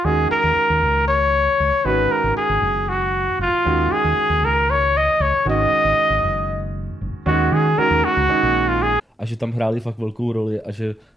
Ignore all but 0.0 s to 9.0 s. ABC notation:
X:1
M:7/8
L:1/16
Q:1/4=116
K:Ebm
V:1 name="Trumpet"
A2 B6 d6 | c2 B2 A4 G4 F2- | F2 A4 B2 d2 e2 d2 | e8- e2 z4 |
G2 A2 B2 G4- G F A2 |]
V:2 name="Grand piano"
[E,A,DG]12- [E,A,DG]2 | [E,A,DG]12- [E,A,DG]2 | [E,A,DG]12- [E,A,DG]2 | [E,A,DG]12- [E,A,DG]2 |
[E,A,DG]4 [E,A,DG]4 [E,A,DE]4 z2 |]
V:3 name="Fingered electric bass" clef=bass
E,,2 z E,, z E,, D,,6 D,, z | A,,,2 z A,,, z A,,, G,,,6 G,,, z | E,,2 z E,, z E,, D,,6 D,, z | A,,,2 z A,,, z A,,, G,,,6 G,,, z |
E,,2 E,2 z E,, z D,, z B,,,4- B,,, |]